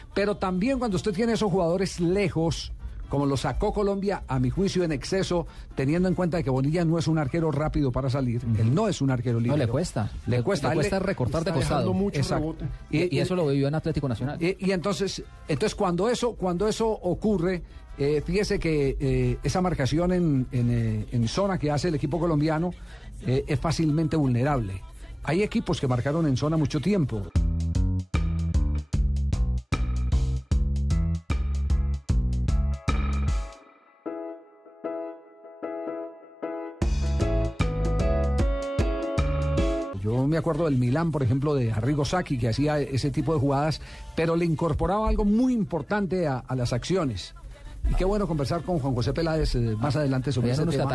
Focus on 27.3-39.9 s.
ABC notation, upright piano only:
X:1
M:4/4
L:1/16
Q:"Swing 16ths" 1/4=76
K:C#phr
V:1 name="Upright piano"
z16 | z2 [EGce] z3 [EGce] z3 [EGce] [EGce] z2 [EGce] z | z2 [EGBe] z3 [EGBe] z3 [EGBe] [EGBe] z2 [EGBe] z | z2 [EGce] z3 [EGce] z3 [EGce] [EGce] z2 [EGce] z |]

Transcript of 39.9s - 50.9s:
Yo me acuerdo del Milán, por ejemplo, de Arrigo Sacchi, que hacía ese tipo de jugadas, pero le incorporaba algo muy importante a, a las acciones. Y qué bueno conversar con Juan José Peláez eh, más adelante sobre ese que, tema.